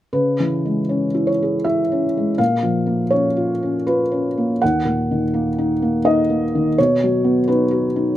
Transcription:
0.13 C#3 B4
0.40 E3
0.65 G#3
0.89 C#4
1.14 E4
1.27 C#5
1.42 G#4
1.64 E4 E5
1.92 C#4
2.17 G#3
2.38 A#2 F5
2.63 F3
2.86 A#3
3.10 C#4 C#5
3.37 F4
3.63 C#4
3.87 F4 B4
4.12 C#4
4.38 A#3
4.62 D#2 F#5
4.85 A#2
5.11 D#3
5.34 A#3
5.58 D#4
5.82 A#3
6.05 D#4 D#5
6.30 A#3
6.55 D#3
6.78 B2 C#5
7.04 F#3
7.24 B3
7.48 D#4 B4
7.71 F#4
7.96 D#4

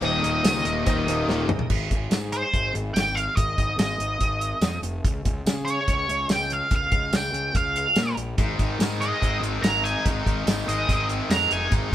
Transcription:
Already playing: D#2 A#2 D#3 A#3 D#4 G4 D#5
0.02 D#1 D#5, cowbell
0.23 D#1, closed hi-hat
0.44 C#2, snare, closed hi-hat, tambourine, cowbell
0.65 D#1, closed hi-hat
0.86 D#1 D#2 A#2 D#3, kick, closed hi-hat, cowbell
1.07 D#1 D#2 A#2 D#3, closed hi-hat, cowbell
1.27 D#1 D#2 A#2 D#3, snare, cowbell
1.49 C#2, mid tom, cowbell
1.59 floor tom
1.70 G#1, kick, crash
1.91 G#1, kick, closed hi-hat
2.11 G#2, snare, closed hi-hat, tambourine
2.32 C5, closed hi-hat
2.54 G#1, kick, closed hi-hat
2.74 G#1, closed hi-hat
2.94 G#1 G5, snare, closed hi-hat, tambourine
3.15 F5, closed hi-hat
3.36 G#1 D#5, kick, closed hi-hat
3.58 G#1, kick, closed hi-hat
3.78 G#1 D#5, snare, closed hi-hat, tambourine
3.99 G#1, closed hi-hat
4.20 G#1, kick, closed hi-hat
4.41 closed hi-hat
4.61 F2, snare, closed hi-hat, tambourine
4.82 F1, closed hi-hat
5.04 C#2, kick, closed hi-hat
5.25 C#2, kick, closed hi-hat
5.46 C#3, snare, closed hi-hat, tambourine
5.65 C#5, closed hi-hat
5.88 C#2, kick, closed hi-hat
6.09 C#2, closed hi-hat
6.29 C#2 G5, snare, closed hi-hat, tambourine
6.50 F5, closed hi-hat
6.71 C#2, kick, closed hi-hat
6.75 F5
6.92 C#2, kick, closed hi-hat
7.12 C#2 G5, snare, closed hi-hat, tambourine
7.33 C#2, closed hi-hat
7.55 C#2 F5, kick, closed hi-hat
7.76 closed hi-hat
7.96 A#2, snare, closed hi-hat, tambourine
8.17 A#1, closed hi-hat
8.38 G#1 G#2 C4 D#4 G#4 D#5, kick, closed hi-hat
8.59 G#1 D#3, kick, closed hi-hat
8.79 G#2 D#3, snare, closed hi-hat, tambourine
9.01 G#3 D#5, closed hi-hat
9.22 G#1 C4, kick, closed hi-hat
9.41 G#1 D#3, closed hi-hat
9.62 G#1 G#3 A#5, snare, closed hi-hat, tambourine
9.83 D#4 G#5, closed hi-hat
10.05 G#1 G#2, kick, closed hi-hat
10.26 G#1 D#3, kick, closed hi-hat
10.46 G#1 D#3, snare, closed hi-hat, tambourine
10.67 G#1 G#3 D#5, closed hi-hat
10.89 G#1 C4, kick, closed hi-hat
11.09 D#3, closed hi-hat
11.29 F2 G#3 A#5, snare, closed hi-hat, tambourine
11.50 F1 D#4 G#5, closed hi-hat
11.72 G#1 G#2 C4 D#4 G#4, kick, closed hi-hat

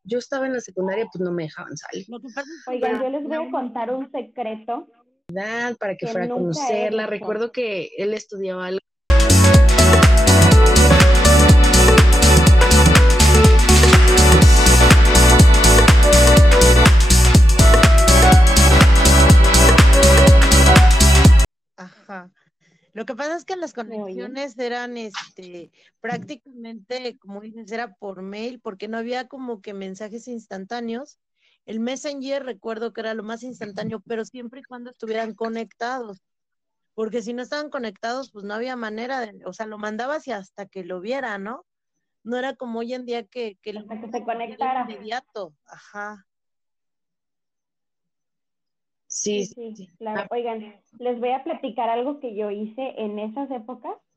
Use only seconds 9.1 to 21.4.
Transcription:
Already playing: A3 C#4 E4 F#4 B4 C#5 E5 A5
9.20 closed hi-hat
9.30 F#2, open hi-hat, shaker
9.44 C#5, snare, closed hi-hat
9.54 kick, closed hi-hat, shaker
9.69 snare, closed hi-hat
9.78 E2 F#3 C#4 E4 A4 E5, open hi-hat, high conga, shaker
9.93 cross-stick, closed hi-hat
10.03 kick, snare, clap, closed hi-hat, shaker
10.17 closed hi-hat
10.26 F#2 F#3 B3 D4 B4, open hi-hat, shaker
10.41 closed hi-hat, low conga
10.52 B3 D4 A4, kick, closed hi-hat, shaker
10.66 D5, closed hi-hat
10.76 D2, open hi-hat, high conga, shaker
10.90 F#3 B3 D4 A4 C#5, snare, low conga
11.00 kick, snare, clap, closed hi-hat, shaker
11.15 snare, closed hi-hat
11.25 D2 D5, open hi-hat, shaker
11.39 closed hi-hat, high conga
11.49 kick, closed hi-hat, shaker
11.64 snare, closed hi-hat
11.74 B1, open hi-hat, shaker
11.88 A4, cross-stick, closed hi-hat
11.97 F#3 B3 D4 A4, kick, snare, clap, closed hi-hat, shaker
12.13 closed hi-hat
12.22 D2, snare, open hi-hat, shaker
12.37 closed hi-hat, high conga, low conga
12.47 A4, kick, closed hi-hat, shaker
12.61 B4, snare, clap, closed hi-hat
12.71 D2, open hi-hat, high conga, shaker
12.85 F#3 B3 D4 A4, closed hi-hat, low conga
12.96 B4, kick, snare, clap, closed hi-hat, shaker
13.10 closed hi-hat
13.20 D2, snare, open hi-hat, shaker
13.34 A4, snare, closed hi-hat, high conga
13.44 kick, snare, closed hi-hat, shaker
13.59 snare, closed hi-hat
13.69 D2 F#4, snare, open hi-hat, high conga, shaker
13.76 snare, shaker
13.83 cross-stick, snare, closed hi-hat, shaker
13.88 snare, shaker
13.93 kick, snare, clap, closed hi-hat
14.07 F#3 B3 D4 A4, closed hi-hat
14.18 D2, open hi-hat, shaker
14.32 cross-stick, snare, closed hi-hat, low conga
14.42 A3 D4 F#4 B4, kick, closed hi-hat, crash, shaker
14.57 closed hi-hat
14.66 B1, open hi-hat, shaker
14.80 A3 D4 F#4 B4, snare
14.91 kick, snare, clap, closed hi-hat, shaker
15.05 snare, closed hi-hat
15.15 B1, open hi-hat, shaker
15.30 closed hi-hat
15.39 kick, closed hi-hat, shaker
15.54 snare, closed hi-hat
15.64 A1, open hi-hat, shaker
15.78 cross-stick, closed hi-hat
15.87 A3 D4 F#4 B4, kick, snare, clap, closed hi-hat, shaker
16.03 D5, closed hi-hat
16.13 B1, snare, open hi-hat, shaker
16.27 D5, cross-stick, closed hi-hat
16.37 kick, closed hi-hat, shaker
16.51 B4, snare, clap, closed hi-hat
16.61 B1, open hi-hat, shaker
16.76 A3 D4 F#4 B4
16.86 kick, snare, clap, closed hi-hat, shaker
17.00 closed hi-hat
17.10 B1, open hi-hat, shaker
17.25 snare, closed hi-hat
17.35 kick, closed hi-hat, shaker
17.49 closed hi-hat
17.59 A1 A3 D4 F#4 B4 E5, kick, open hi-hat, shaker
17.74 cross-stick, closed hi-hat
17.83 kick, snare, clap, closed hi-hat, shaker
17.98 closed hi-hat
18.07 B1 G3 C#4 E4 C#5, open hi-hat, shaker
18.22 F#5, cross-stick, snare, closed hi-hat
18.32 C#4, kick, closed hi-hat, shaker
18.45 G4, closed hi-hat
18.55 C#2 E5, open hi-hat, shaker
18.70 G3 C#4 E4 B4, snare
18.81 kick, snare, clap, closed hi-hat, shaker
18.96 snare, closed hi-hat
19.05 C#2, open hi-hat, shaker
19.20 closed hi-hat
19.29 B5, kick, closed hi-hat, shaker
19.44 snare, closed hi-hat
19.54 B1, open hi-hat, shaker
19.69 cross-stick, closed hi-hat
19.78 G3 C#4 E4 B4, kick, snare, clap, closed hi-hat, shaker
19.93 C#5, closed hi-hat
20.03 C#2, snare, open hi-hat, shaker
20.17 C#5, cross-stick, closed hi-hat
20.27 kick, closed hi-hat, shaker
20.42 snare, clap, closed hi-hat
20.52 C#2, open hi-hat, shaker
20.66 G3 C#4 E4 B4 F#5, closed hi-hat
20.76 F#5, kick, snare, clap, closed hi-hat, shaker
20.91 closed hi-hat
21.00 C#2, open hi-hat, shaker
21.15 snare, closed hi-hat
21.25 kick, closed hi-hat, shaker
21.39 closed hi-hat

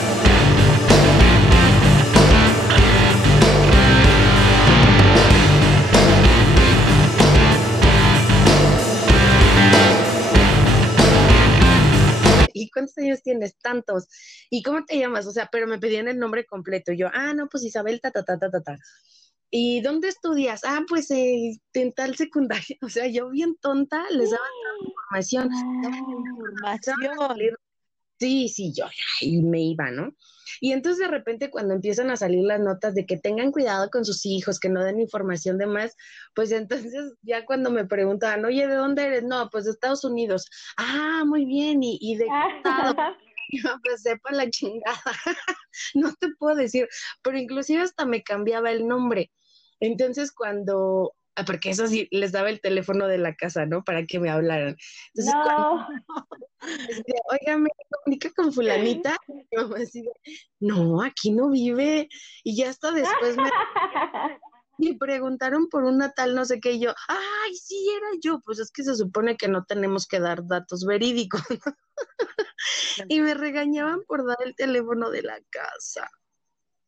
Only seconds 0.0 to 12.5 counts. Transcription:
Already playing: G3 D4 A4
0.25 G1 G2 D3, kick, open hi-hat
0.40 G1 G2 D3
0.56 G1 G2 D3, open hi-hat
0.72 muted fingered electric bass stroke, muted distorted electric guitar stroke
0.88 G1 G2 D3, snare, open hi-hat
1.03 G1 G2 D3
1.19 A#1 A#2 F3, kick, open hi-hat
1.36 G1 G2 D3
1.51 F2 F3 C4, kick, open hi-hat
1.66 G1 G2 D3
1.83 G1 G2 D3, open hi-hat
1.99 muted fingered electric bass stroke, muted distorted electric guitar stroke
2.14 G1 G2 D3, snare, open hi-hat
2.31 D2 D3 A3, kick
2.46 muted fingered electric bass stroke, muted distorted electric guitar stroke, open hi-hat
2.78 G1 G2 D3 G3, kick, open hi-hat
3.08 muted fingered electric bass stroke, muted distorted electric guitar stroke, open hi-hat
3.24 G1 G2 D3
3.41 G1 G2 D3, snare, open hi-hat
3.72 C2 C3 G3 C4, kick, open hi-hat
4.03 G1 G2 D3 G3, kick, open hi-hat
4.36 open hi-hat
4.67 A#1 A#2 F3, high tom
4.82 G1 G2 D3 G3, mid tom
4.99 mid tom
5.15 snare
5.29 G1 G2 D3 E4, kick, open hi-hat, crash
5.45 G1 G2 D3
5.61 G1 G2 D3, open hi-hat
5.77 muted fingered electric bass stroke, muted distorted electric guitar stroke
5.92 G1 G2 D3, snare, open hi-hat
6.08 G1 G2 D3
6.24 A#1 A#2 F3, kick, open hi-hat
6.40 G1 G2 D3
6.56 F2 F3 C4, kick, open hi-hat
6.72 G1 G2 D3
6.87 G1 G2 D3, open hi-hat
7.03 muted distorted electric guitar stroke, muted fingered electric bass stroke
7.19 G1 G2 D3, snare, open hi-hat
7.35 D2 D3 A3, kick
7.51 muted fingered electric bass stroke, muted distorted electric guitar stroke, open hi-hat
7.82 G1 G2 D3 G3, kick, open hi-hat
8.14 muted fingered electric bass stroke, muted distorted electric guitar stroke, open hi-hat
8.29 G1 G2 D3
8.46 G1 G2 D3, snare, open hi-hat
8.78 open hi-hat
9.09 C2 C3 G3 C4, kick, open hi-hat
9.40 G1 G2 D3, kick, open hi-hat
9.56 G2 G3 D4 G4
9.72 snare, open hi-hat
9.87 muted distorted electric guitar stroke, muted fingered electric bass stroke, snare
10.04 open hi-hat
10.35 G1 G2 D3, kick, open hi-hat
10.50 G1 G2 D3
10.66 G1 G2 D3, open hi-hat
10.82 muted distorted electric guitar stroke, muted fingered electric bass stroke
10.98 G1 G2 D3, snare, open hi-hat
11.14 G1 G2 D3
11.29 A#1 A#2 F3, kick, open hi-hat
11.46 G1 G2 D3
11.61 F2 F3 C4, kick, open hi-hat
11.77 G1 G2 D3
11.92 G1 G2 D3, open hi-hat
12.09 muted distorted electric guitar stroke, muted fingered electric bass stroke
12.24 G1 G2 D3, snare, open hi-hat
12.39 D2 D3 A3, kick, snare

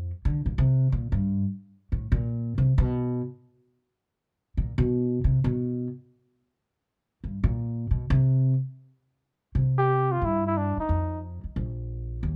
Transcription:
0.25 D3
0.46 A#2
0.58 C3
0.92 A#2
1.12 G2
1.92 A2
2.12 A#2
2.58 C3
2.78 B2
4.57 A#2
4.78 B2
5.24 C3
5.44 B2
7.24 G2
7.44 A#2
7.91 B2
8.10 C3
9.55 C3
9.78 G4
10.12 F4
10.21 G2 E4
10.47 E4
10.57 D4
10.77 D#4, muted upright bass stroke
10.89 F2
11.44 muted upright bass stroke
11.56 A#1
12.23 D#2

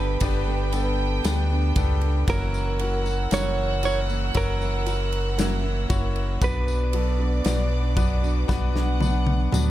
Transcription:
Already playing: G1 G2 B3 D4 G4 A4 B4 G5 B5
0.20 G1 B3 D4 G4 B4 G5 A5, kick, ride, tambourine
0.46 B3 D4 A4
0.72 G3 B3 D4 G4 A4, ride, tambourine
1.24 D2 G3 B3 D4 G4 A4 B4, snare, ride, tambourine
1.50 B3 D4 A4
1.75 C#2 G3 B3 D4 G4 A4, kick, ride, tambourine
2.01 B3 D4 A4, ride
2.27 F#1 F#2 C#3 E3 A#3 C#4 E4 F#4 A#4 F#5 E6, kick, ride, tambourine
2.54 tambourine
2.79 E3 A#3 C#4 E4 F#4 A#4, ride
3.05 E3 A#3 E4 F#4, tambourine
3.31 F#1 F#2 C#3 E3 A#3 C#4 E4 F#4 A#4 C#5, snare, ride, tambourine
3.82 E3 A#3 C#4 E4 F#4 A#4 C#5, ride, tambourine
4.08 E3 A#3 E4 F#4, tambourine
4.34 F#1 C#4 E4 F#4 A#4 C#5 E5, kick, ride, tambourine
4.59 E3 A#3 E4 F#4, tambourine
4.85 E3 A#3 C#4 E4 F#4 A#4, ride, tambourine
5.12 ride
5.37 F#2 C#3 E3 A#3 C#4 E4 F#4 C#5, snare, ride, tambourine
5.63 E3 A#3 E4 F#4
5.89 F#1 E3 A#3 C#4 E4 F#4 C#5, kick, ride, tambourine
6.16 ride
6.41 B1 B2 F#3 B3 D4 F#4 B4 D5 F#5 D6, kick, ride, tambourine
6.68 tambourine
6.93 F#3 B3 D4 F#4 A4, ride
7.18 B3 D4 F#4
7.44 B1 B2 F#3 B3 D4 F#4 D5, snare, ride, tambourine
7.96 F#3 B3 D4 F#4 B4, kick, ride, tambourine
8.22 B3 D4 F#4, tambourine
8.48 B1 B3 D4 F#4 B4 F#5, kick, snare, tambourine
8.74 B3 D4 F#4, snare
8.99 F#3 B3 D4 F#4 B4, high tom, tambourine
9.27 high tom
9.52 D2 B2 F#3 B3 D4 F#4 B4, mid tom, tambourine

